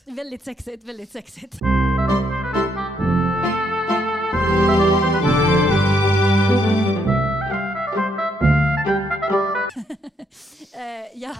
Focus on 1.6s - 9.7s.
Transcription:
<<
  \new Staff \with { instrumentName = "Violin section" } { \time 3/4 \key c \major \tempo 4 = 133 r4 c'''4 c'''4 | r4 c'''4 c'''4 | c'''2 d'''4 | d'''2~ d'''8 r8 |
r4 c'''4 c'''4 | r4 b''4 b''4 | }
  \new Staff \with { instrumentName = "Oboe" } { \time 3/4 \key c \major c''8. e''16 d''8 c''16 b'16 a'8 g'8 | a'2. | c''8. e''16 d''8 c''16 b'16 a'8 c''8 | b'2 r4 |
e''8. g''16 f''8 e''16 d''16 c''8 e''8 | f''8. a''16 g''8 f''16 e''16 d''8 b'8 | }
  \new Staff \with { instrumentName = "Violin section" } { \time 3/4 \key c \major r4 e'4 e'4 | r4 f'4 f'4 | g'2 a'4 | g'2~ g'8 r8 |
r4 g'4 g'4 | r4 g'4 g'4 | }
  \new Staff \with { instrumentName = "Viola section" } { \clef bass \time 3/4 \key c \major r4 g4 g4 | r4 a4 a4 | g2 d4 | g4 g8. b16 a8 g16 f16 |
r4 g4 g4 | r4 g4 g4 | }
  \new Staff \with { instrumentName = "Cello section" } { \clef bass \time 3/4 \key c \major c,4 r2 | f,4 r2 | e,2 f,4 | g,2~ g,8 r8 |
c,4 r2 | d,4 r2 | }
  \new Staff \with { instrumentName = "Double bass section" } { \clef bass \time 3/4 \key c \major c,4 r2 | f,,4 r2 | e,,4 r4 f,,4 | g,,4 r2 |
c,4 r2 | d,4 r2 | }
>>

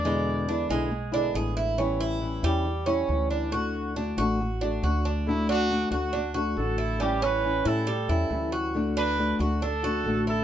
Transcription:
<<
  \new Staff \with { instrumentName = "Trumpet" } { \time 4/4 \key d \major \tempo 4 = 138 d''4. r2 r8 | r1 | r1 | e'8 fis'4 fis'4 r8 a'4 |
g'8 b'4 a'2 r8 | r8 b'4 r8 a'4. a'8 | }
  \new Staff \with { instrumentName = "Cuban tres" } { \time 4/4 \key d \major gis4 d'8 gis4 d'8 gis'8 e'8 | cis'8 e'4 g4 cis'4 d'8 | fis'4 d'8 fis'4 d'8 fis'8 d'8 | r8 d'4 fis'8 d'8 fis'4 e'8 |
g8 cis'4 e'8 g8 e'4 fis'8~ | fis'8 d'4 fis'8 d'8 fis'4 e'8 | }
  \new Staff \with { instrumentName = "Nylon-string guitar" } { \time 4/4 \key d \major <b, d gis b e'>4 <d gis b e'>8 <d gis b e'>8 r8 <d gis b e'>8 <d gis b e'>4 | <e g cis' e'>4 <e g cis' e'>8 <g cis' e'>8 r8 <g cis' e'>8 <e g cis' e'>4 | <d a d' fis'>4 <d a d' fis'>8 <a d' fis'>8 r8 <a d' fis'>8 <d a d' fis'>4 | <d a d' fis'>4 <d a d' fis'>8 <a d' fis'>8 r8 <a d' fis'>8 <d a d' fis'>4 |
<e g cis' e'>4 <e g cis' e'>8 <g cis' e'>8 r8 <g cis' e'>8 <e g cis' e'>4 | <d a d' fis'>4 <d a d' fis'>8 <a d' fis'>8 r8 <a d' fis'>8 <d a d' fis'>4 | }
  \new Staff \with { instrumentName = "Upright bass" } { \clef bass \time 4/4 \key d \major e,4. b,,4. a,,4~ | a,,4. e,4. d,4~ | d,4. a,,4. d,4~ | d,4. d,4. a,,4~ |
a,,4. a,4 e,8 d,4~ | d,4. d,4. a,,4 | }
>>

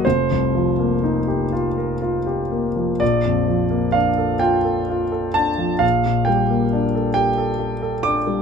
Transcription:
\new Staff \with { instrumentName = "Grand piano" } { \time 6/8 \key bes \major \tempo 4. = 42 << { c''4. r4. | d''4 f''8 g''4 a''8 | f''8 g''4 g''4 d'''8 | } \\ { f,,16 c,16 f16 bes16 ees'16 g'16 f'16 bes'16 f'16 g'16 bes16 f16 | bes,,16 f,16 f16 bes16 d'16 a'16 f'16 a'16 f'16 a'16 d'16 f16 | bes,,16 bes,16 g16 bes16 d'16 a'16 g'16 a'16 g'16 a'16 d'16 g16 | } >> }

